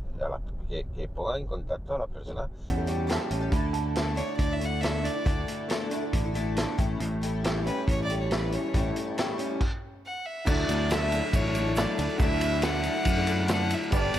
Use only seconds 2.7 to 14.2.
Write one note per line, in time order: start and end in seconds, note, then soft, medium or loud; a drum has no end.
2.70 3.17 E2 medium
2.70 2.87 A2 medium
2.70 3.08 E3 medium
2.70 2.87 G3 medium
2.70 3.30 C#4 medium
2.70 3.08 F#5 medium
2.77 2.85 G3 soft
2.77 2.86 C#4 soft
2.77 2.87 G4 soft
2.77 2.88 A4 soft
2.86 3.07 G3 medium
2.86 3.07 C#4 medium
2.86 3.08 G4 medium
2.86 3.08 A4 medium
2.86 closed hi-hat medium
3.07 3.41 A2 medium
3.07 3.41 E3 medium
3.07 3.42 G3 medium
3.07 3.40 C#4 medium
3.07 3.40 G4 medium
3.07 3.39 A4 medium
3.07 3.52 A5 medium
3.07 snare loud
3.07 closed hi-hat medium
3.31 3.48 A1 medium
3.31 3.53 C#4 medium
3.31 closed hi-hat medium
3.41 3.52 G3 soft
3.41 3.52 C#4 soft
3.41 3.52 G4 medium
3.41 3.52 A4 medium
3.52 4.20 D2 loud
3.52 3.74 D3 medium
3.52 3.72 A3 medium
3.52 3.73 D4 medium
3.52 3.74 E4 medium
3.52 3.75 A4 medium
3.52 3.74 B5 medium
3.52 kick loud
3.52 closed hi-hat medium
3.73 3.95 A3 medium
3.73 3.96 D4 medium
3.73 3.95 E4 medium
3.73 3.96 A4 medium
3.73 4.05 A5 medium
3.73 closed hi-hat medium
3.95 4.18 D3 medium
3.95 4.15 A3 medium
3.95 4.16 D4 medium
3.95 4.16 E4 medium
3.95 4.18 A4 medium
3.95 snare loud
3.95 closed hi-hat medium
4.16 4.28 A3 medium
4.16 4.27 D4 medium
4.16 4.26 E4 medium
4.16 4.25 A4 medium
4.16 4.36 C#5 medium
4.16 closed hi-hat medium
4.27 4.50 D4 soft
4.27 4.49 E4 soft
4.27 4.48 A4 medium
4.37 5.07 D2 medium
4.37 4.80 D3 medium
4.37 4.54 D5 medium
4.37 kick medium
4.37 closed hi-hat medium
4.49 4.59 D4 soft
4.49 4.59 E4 soft
4.49 4.60 A4 soft
4.49 4.67 E5 medium
4.59 4.80 A3 medium
4.59 4.81 D4 medium
4.59 4.81 E4 medium
4.59 4.82 A4 medium
4.59 closed hi-hat medium
4.65 4.82 F#5 loud
4.81 5.15 D3 medium
4.81 5.15 A3 medium
4.81 5.14 D4 medium
4.81 5.13 E4 medium
4.81 5.12 A4 medium
4.81 5.06 E5 medium
4.81 snare loud
4.81 closed hi-hat medium
5.03 5.90 D4 medium
5.03 5.48 D5 medium
5.03 closed hi-hat medium
5.13 5.25 D4 soft
5.13 5.25 E4 medium
5.13 5.25 A4 medium
5.25 5.43 D2 loud
5.25 5.48 D3 medium
5.25 5.46 A3 medium
5.25 5.47 D4 medium
5.25 5.47 E4 medium
5.25 5.48 A4 medium
5.25 kick loud
5.25 closed hi-hat medium
5.47 5.69 A3 medium
5.47 5.69 D4 medium
5.47 5.69 E4 medium
5.47 5.69 A4 medium
5.47 closed hi-hat medium
5.69 5.91 D3 medium
5.69 5.89 A3 medium
5.69 5.90 D4 medium
5.69 5.91 E4 loud
5.69 5.92 A4 loud
5.69 snare loud
5.69 closed hi-hat medium
5.90 6.02 A3 medium
5.90 6.03 D4 medium
5.90 6.02 E4 medium
5.90 6.01 A4 medium
5.90 closed hi-hat medium
6.02 6.25 D4 soft
6.02 6.24 E4 soft
6.02 6.23 A4 medium
6.13 6.65 A1 loud
6.13 6.55 D3 medium
6.13 kick medium
6.13 closed hi-hat medium
6.24 6.33 D4 soft
6.24 6.35 E4 medium
6.24 6.35 A4 medium
6.34 6.56 A3 medium
6.34 6.56 D4 medium
6.34 6.57 E4 medium
6.34 6.57 A4 medium
6.34 closed hi-hat medium
6.57 6.77 D3 medium
6.57 6.77 A3 medium
6.57 6.78 D4 medium
6.57 6.78 E4 medium
6.57 6.77 A4 medium
6.57 snare medium
6.57 closed hi-hat medium
6.78 6.96 A1 medium
6.78 7.22 A2 medium
6.78 7.44 E3 medium
6.78 7.20 G3 medium
6.78 7.22 C#4 medium
6.78 7.23 E4 medium
6.78 7.24 A4 medium
6.78 kick loud
6.78 closed hi-hat medium
7.00 7.68 A1 loud
7.00 8.09 A2 medium
7.00 closed hi-hat medium
7.21 7.43 G3 medium
7.21 7.44 C#4 medium
7.21 7.44 E4 medium
7.21 7.44 A4 medium
7.21 closed hi-hat medium
7.44 7.66 A2 medium
7.44 7.66 E3 medium
7.44 7.65 G3 medium
7.44 7.66 C#4 medium
7.44 7.66 E4 medium
7.44 7.66 A4 medium
7.44 snare loud
7.44 closed hi-hat medium
7.65 7.77 G3 medium
7.65 7.76 C#4 medium
7.65 7.76 E4 medium
7.65 7.75 A4 medium
7.65 7.85 B4 medium
7.65 closed hi-hat medium
7.76 7.99 G3 soft
7.76 7.99 C#4 soft
7.76 7.98 E4 soft
7.76 7.97 A4 soft
7.87 8.56 A1 medium
7.87 8.30 E3 medium
7.87 8.02 C#5 loud
7.87 kick medium
7.87 closed hi-hat medium
7.98 8.07 G3 soft
7.98 8.08 C#4 soft
7.98 8.09 E4 soft
7.98 8.09 A4 medium
8.04 8.17 D5 loud
8.08 8.30 G3 medium
8.08 8.31 C#4 medium
8.08 8.31 E4 medium
8.08 8.32 A4 medium
8.08 closed hi-hat medium
8.20 8.35 C#5 medium
8.31 8.64 A2 medium
8.31 8.64 E3 medium
8.31 8.64 G3 medium
8.31 8.64 C#4 medium
8.31 8.63 E4 medium
8.31 8.62 A4 medium
8.31 8.56 B4 medium
8.31 snare loud
8.31 closed hi-hat medium
8.52 9.37 C#4 medium
8.52 8.97 C#5 medium
8.52 closed hi-hat medium
8.63 8.74 G3 soft
8.63 8.74 C#4 medium
8.63 8.75 E4 soft
8.63 8.74 A4 medium
8.74 8.91 A1 loud
8.74 8.96 A2 medium
8.74 8.96 E3 medium
8.74 8.95 G3 medium
8.74 8.96 C#4 medium
8.74 8.96 E4 medium
8.74 8.97 A4 medium
8.74 kick medium
8.74 closed hi-hat medium
8.96 9.17 G3 medium
8.96 9.17 C#4 soft
8.96 9.18 E4 medium
8.96 9.18 A4 medium
8.96 closed hi-hat medium
9.18 9.39 A2 medium
9.18 9.39 E3 medium
9.18 9.37 G3 medium
9.18 9.38 C#4 medium
9.18 9.39 E4 medium
9.18 9.40 A4 medium
9.18 snare loud
9.18 closed hi-hat medium
9.38 9.49 G3 medium
9.38 9.49 C#4 medium
9.38 9.48 E4 medium
9.38 9.48 A4 medium
9.38 closed hi-hat medium
9.49 9.61 G3 soft
9.49 9.61 C#4 soft
9.49 9.60 E4 medium
9.49 9.60 A4 medium
9.61 kick medium
9.61 crash medium
10.06 10.28 F#5 medium
10.26 10.49 E5 medium
10.45 10.64 D2 loud
10.45 10.68 D3 medium
10.45 10.68 F#3 medium
10.45 10.67 A3 medium
10.45 10.68 D4 medium
10.45 13.89 D4 medium
10.45 13.88 E4 medium
10.45 10.69 E4 medium
10.45 13.88 F#4 medium
10.45 13.88 A4 medium
10.45 10.69 A4 medium
10.45 10.93 D5 medium
10.45 kick loud
10.45 crash loud
10.45 shaker medium
10.58 shaker soft
10.68 11.20 D2 medium
10.68 10.90 A3 medium
10.68 10.91 D4 medium
10.68 10.91 E4 medium
10.68 10.91 A4 medium
10.68 ride medium
10.68 shaker medium
10.90 11.12 D3 medium
10.90 11.13 F#3 medium
10.90 11.12 A3 medium
10.90 11.13 D4 medium
10.90 11.13 E4 medium
10.90 11.13 A4 medium
10.90 11.37 E5 loud
10.90 snare loud
10.90 ride loud
10.90 shaker medium
11.12 11.23 A3 medium
11.12 11.24 D4 medium
11.12 11.23 E4 medium
11.12 11.23 A4 medium
11.12 ride medium
11.12 shaker medium
11.24 11.46 A3 soft
11.24 11.46 D4 soft
11.24 11.45 E4 medium
11.24 11.44 A4 medium
11.33 11.84 A1 medium
11.33 11.79 C#5 loud
11.33 kick medium
11.33 ride loud
11.33 shaker medium
11.45 11.55 A3 soft
11.45 11.56 D4 soft
11.45 11.56 E4 soft
11.45 11.56 A4 medium
11.55 11.66 A3 medium
11.55 11.67 D4 medium
11.55 11.67 E4 medium
11.55 11.66 A4 medium
11.55 ride medium
11.55 shaker medium
11.67 11.77 A3 soft
11.67 11.77 D4 soft
11.67 11.78 E4 soft
11.67 11.78 A4 medium
11.76 11.99 D3 medium
11.76 11.99 F#3 medium
11.76 11.97 A3 medium
11.76 11.97 D4 medium
11.76 11.98 E4 medium
11.76 12.19 D5 medium
11.76 snare loud
11.76 ride loud
11.76 shaker loud
11.80 12.00 A4 medium
11.98 12.07 D2 medium
11.98 12.20 A3 medium
11.98 12.20 D4 medium
11.98 12.21 E4 medium
11.98 12.21 A4 medium
11.98 ride medium
11.98 shaker medium
12.09 shaker soft
12.19 12.88 D2 loud
12.19 12.42 D3 medium
12.19 12.42 F#3 medium
12.19 12.42 A3 medium
12.19 12.43 D4 medium
12.19 12.43 E4 medium
12.19 12.43 A4 medium
12.19 12.66 E5 loud
12.19 kick loud
12.19 ride medium
12.19 shaker medium
12.41 12.62 A3 medium
12.41 12.62 D4 medium
12.41 12.62 E4 medium
12.41 ride medium
12.41 shaker medium
12.46 12.63 A4 medium
12.62 12.85 D3 medium
12.62 12.84 F#3 medium
12.62 12.82 A3 medium
12.62 12.83 D4 medium
12.62 12.84 E4 medium
12.62 12.85 A4 medium
12.62 13.50 F#5 loud
12.62 snare loud
12.62 ride loud
12.62 shaker medium
12.83 12.95 A3 medium
12.83 12.95 D4 medium
12.83 12.94 E4 medium
12.83 12.93 A4 medium
12.83 ride medium
12.83 shaker medium
12.94 13.16 A3 soft
12.94 13.15 D4 soft
12.94 13.15 E4 medium
12.94 13.14 A4 medium
13.05 13.74 F#2 loud
13.05 kick medium
13.05 ride loud
13.05 shaker medium
13.15 13.24 A3 medium
13.15 13.26 D4 medium
13.15 13.27 E4 medium
13.15 13.27 A4 medium
13.26 13.38 A3 medium
13.26 13.38 D4 medium
13.26 13.37 E4 medium
13.26 13.37 A4 loud
13.26 ride medium
13.26 shaker medium
13.38 13.47 A3 medium
13.38 13.47 D4 soft
13.38 13.47 E4 medium
13.38 13.48 A4 soft
13.47 13.70 D3 medium
13.47 13.70 F#3 medium
13.47 13.70 A3 medium
13.47 13.71 D4 medium
13.47 13.71 E4 medium
13.47 13.71 A4 medium
13.47 snare loud
13.47 ride loud
13.47 shaker loud
13.52 13.75 F#5 loud
13.70 13.92 A3 medium
13.70 13.91 D4 soft
13.70 13.92 E4 medium
13.70 13.92 A4 medium
13.70 13.93 E5 medium
13.70 ride medium
13.70 shaker medium
13.82 shaker soft
13.91 14.09 G1 loud
13.91 14.14 G3 medium
13.91 14.12 B3 medium
13.91 14.12 D4 medium
13.91 14.18 G4 medium
13.91 14.13 G4 medium
13.91 14.18 A4 medium
13.91 14.14 A4 medium
13.91 14.18 B4 medium
13.91 14.18 D5 loud
13.91 14.18 D5 medium
13.91 kick loud
13.91 ride loud
13.91 shaker loud
14.13 14.18 G1 medium
14.13 14.18 B3 medium
14.13 14.18 D4 medium
14.13 14.18 G4 medium
14.13 ride medium
14.13 shaker medium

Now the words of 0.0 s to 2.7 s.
a las- que, que pongan en contacto a las personas